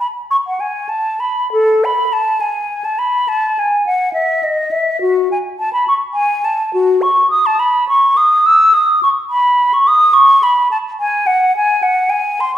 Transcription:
0.00 B5
0.31 C#6
0.47 F#5
0.60 G#5
0.89 A5
1.20 B5
1.52 A4
1.84 B5
2.13 A5
2.41 G#5
2.85 A5
2.99 B5
3.28 A5
3.59 G#5
3.87 F#5
4.13 E5
4.43 D#5
4.71 E5
5.01 F#4
5.32 G#5
5.59 A5
5.73 B5
5.88 C#6
6.14 G#5
6.45 A5
6.74 F#4
7.02 C#6
7.30 D#6
7.46 A5
7.59 B5
7.89 C#6
8.17 D#6
8.46 E6
8.74 D#6
9.03 C#6
9.30 B5
9.74 C#6
9.88 D#6
10.14 C#6
10.43 B5
10.71 A5
11.00 G#5
11.27 F#5
11.56 G#5
11.83 F#5
12.10 G#5
12.40 C6

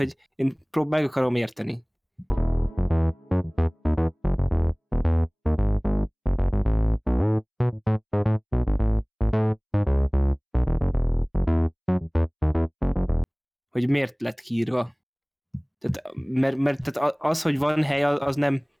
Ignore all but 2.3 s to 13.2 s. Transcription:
2.37 E1
2.78 F#1
2.90 E2
3.31 F#2
3.44 E2
3.58 E2
3.85 D#2
3.97 E2
4.24 F#1
4.38 F#1
4.51 E1
4.92 E1
5.05 E2
5.46 D#2
5.58 G#1
5.84 G#1
6.26 F#1
6.38 F#1
6.53 G#1
6.65 A1
7.06 B1
7.19 A2
7.60 B2
7.72 A2
7.87 A2
8.13 G#2
8.26 A2
8.52 B1
8.67 G#1
8.79 A1
9.21 A1
9.33 A2
9.74 G#2
9.87 C#2
10.13 C#2
10.54 B1
10.67 E1
10.81 F#1
10.94 E1
11.35 F#1
11.47 E2
11.88 F#2
12.01 E2
12.15 E2
12.42 D#2
12.55 E2
12.82 F#1
12.96 F#1
13.08 E1

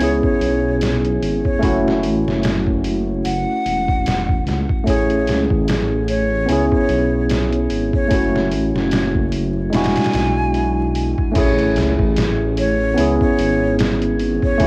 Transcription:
Already playing: B3 C#5
0.00 C#2 C#4 E4 G#4, open hi-hat
0.23 C#5, kick
0.41 B1, open hi-hat
0.81 snare, open hi-hat
1.05 closed hi-hat
1.22 G#1, open hi-hat
1.45 C#5, kick
1.59 F#1 A3 C#4 E4, kick, open hi-hat
1.65 F#4
1.88 snare
2.03 A1, open hi-hat
2.26 F#1, snare
2.43 snare, open hi-hat
2.67 kick
2.84 open hi-hat
3.24 F#1 F#5, open hi-hat
3.66 E1, open hi-hat
3.88 kick
4.06 snare, open hi-hat
4.29 kick
4.46 C#2, snare, open hi-hat
4.69 kick
4.84 A1 A3 C#4 E4 C#5, kick, open hi-hat
4.90 G#4
5.10 closed hi-hat
5.27 C#2, snare, open hi-hat
5.50 A1, kick
5.68 snare, open hi-hat
6.08 C#5, open hi-hat
6.46 C#2 B3 C#4 E4, open hi-hat
6.52 G#4
6.72 C#5, kick
6.89 B1, open hi-hat
7.29 snare, open hi-hat
7.52 closed hi-hat
7.70 G#1, open hi-hat
7.93 C#5, kick
8.08 F#1 A3 C#4 E4, kick, open hi-hat
8.14 F#4
8.36 snare
8.51 A1, open hi-hat
8.74 F#1, snare
8.91 snare, open hi-hat
9.15 kick
9.32 open hi-hat
9.70 E1 G#3 D4 E4, open hi-hat
9.74 F#4 G#5, snare
9.84 snare, open hi-hat
9.96 snare, open hi-hat
10.04 snare, open hi-hat
10.13 B1, snare, open hi-hat
10.54 open hi-hat
10.95 open hi-hat
11.18 kick
11.32 A1 A3 C#4, kick, open hi-hat, crash
11.36 E4 G#4 C#5, impact
11.59 closed hi-hat
11.76 C#2, snare, open hi-hat
11.99 A1, kick
12.16 snare, open hi-hat
12.57 C#5, open hi-hat
12.94 B3 C#4 E4, open hi-hat
12.99 C#2 G#4
13.21 C#5, kick
13.39 G#1, open hi-hat
13.79 snare, open hi-hat
14.02 closed hi-hat
14.19 open hi-hat
14.42 C#5, kick
14.58 F#1 A3 C#4, kick, open hi-hat
14.62 E4

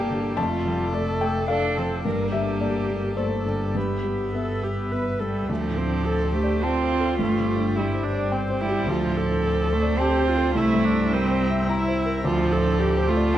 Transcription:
Already playing: G1 G2 D3 A#3 G4 A4 D5 G5 A5
0.10 D3
0.37 F1 F2 A3 F4 A5
0.65 F3 G3
0.92 A3 A4 D5
1.21 A3 G5
1.48 A3 D4 A4 D5 F5
1.77 F3 C4
2.04 G1 G2 A#3 A#4
2.32 D3 G4 E5
2.60 A#3 A4 D5
2.89 A#3
3.17 A3 A#3 A4 C5 D5
3.46 D3 G3
3.75 G2 B3 G4 B4 E5
4.04 G3
4.34 B3 A4 B4 E5
4.62 B3 G4
4.92 B3 B4 E5
5.20 G3 A4
5.49 D2 F3 A3 C4 A4 D5
5.69 A2
5.77 C4
5.87 D4
6.05 A4
6.25 C5
6.34 A3 G4
6.43 D5
6.63 C4 F4 A5
6.81 C5
7.00 A4
7.19 G1 G2 A3 G4
7.38 D3
7.57 D4
7.76 G3 E4 G4
7.95 C5
8.04 D4
8.13 D5
8.32 C4 G5
8.50 C5
8.60 G3 E4
8.69 G4
8.87 D2 F3 F4 A4
9.06 A2
9.17 A4
9.25 D4
9.43 A4
9.63 C5
9.72 A3
9.82 D5
9.98 C4 G4 A5
10.19 C5
10.28 F4
10.37 A4
10.55 C2 A3 C4 E4 E5 A#5
10.74 G2
10.85 D4
10.93 E4
11.12 G3 C4 A#4
11.31 C5
11.50 E5
11.69 E4 A#5
11.88 C5
12.06 A#4
12.23 D2 F3 F4 A4 D5
12.43 A2
12.52 A4
12.61 D4
12.79 G4 A4
12.97 C5
13.07 A3 F4
13.16 D5

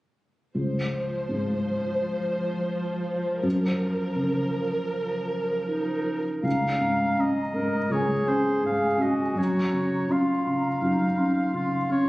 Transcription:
0.55 C#2 F3 C5
1.29 G#2
3.43 F#2 A#4
4.16 C#3
5.65 D#4
6.43 C#2 C#4 F5 A#5
6.81 G#2
7.17 C#4 D#5
7.54 G#2 A#4
7.90 C#2 G#4 C#5 G#5
8.28 C#4 C5
8.63 G#2 F5
8.98 C#4 F#4
9.02 D#5
9.35 F#2 C#5
9.40 A#5
9.73 C#3
10.09 C#4 F4 F5 C6
10.46 C#3 A#5
10.81 F#2 D#4 A#5
11.17 C#4 C6
11.54 C#3 F4 F5
11.90 C#4 C#5

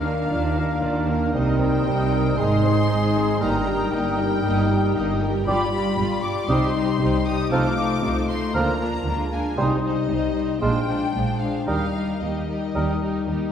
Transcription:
Already playing: D#2 D#3 A#3 D4 A#4 F5 F6
0.04 A#3 D4 A#4 F5
0.30 D#2 D#3 D4 F4 D5
0.56 A#3 D4 A#4 F5
0.82 D#2 D#3 D4 F4 D5
1.07 A#3 D4 A#4 F5
1.33 C2 C3 G3 A#3 D#4 C5 D#5 D#6
1.59 D#3 C4 A#4 C5 G5
1.86 C2 C3 G3 D#4 C5 D#5
2.12 D#3 C4 A#4 C5
2.37 G#1 G#2 G#3 D#4 G#4 C5 D#5 C6
2.64 D#3 C4 G#4 C5
2.89 G#1 G#2 G#3 D#4 C5 D#5
3.16 D#3 C4 G#4 C5
3.41 G1 G2 G3 A#3 D#4 G4 A#4 D#5 A#5
3.67 G3 G4 A#4 G5
3.92 G1 G2 G3 A#3 D#4 G4 D#5 G5
4.19 G3 G4 A#4 G5
4.44 G1 G2 A#3 D#4 G4 D#5
4.70 G3 G4 A#4 G5
4.95 G1 G2 A#3 D#4 G4 D#5
5.22 G3 G4 A#4 G5
5.47 G1 G2 G3 F4 G4 D5 B5 D6
5.73 G3 F4 G4 D5
5.98 G1 G2 G3 F4 G4 D5
6.23 G3 F4 G4 D5 D6
6.48 C2 C3 G3 D#4 G4 C5 C6 D#6
6.75 G3 D#4 G4 C5
7.00 C2 C3 G3 D#4 G4 C5
7.25 G3 D#4 G4 C5 D#6
7.51 C2 C3 F3 A3 D#4 F4 A4 C5 D6 F6
7.77 A3 D#4 F4 C5
8.03 C2 C3 A3 D#4 F4 C5
8.29 A3 D#4 F4 C5 C6
8.53 D2 D3 F3 A#3 D4 F4 A#4 A#5 F6
8.80 A#3 D4 F4 A#4
9.06 D2 D3 G#3 A#3 D4 F4 A#4
9.32 A#3 D4 F4 A#4 G#5
9.57 C2 C3 G3 D#4 C5 D#6
9.84 G3 D#4 C5 D#5
10.09 C2 C3 G3 D#4 C5
10.35 G3 D#4 C5
10.61 A#1 A#2 G#3 D4 F4 C5 G5 F6
10.88 G#3 D4 F4 C5
11.14 A#1 A#2 G#3 D4 F4 C5
11.40 G#3 D4 F4 C5 F5
11.67 D#2 D#3 G3 D#4 G4 A#4 F5 D#6
11.95 G3 D#4 G4 A#4
12.20 D#2 D#3 G3 D#4 G4 A#4 D#5
12.48 G3 D#4 G4 A#4
12.74 D#2 D#3 G3 D#4 G4 A#4 D#6
13.02 G3 D#4 G4 A#4
13.28 D#2 D#3 G3 D#4 G4 A#4

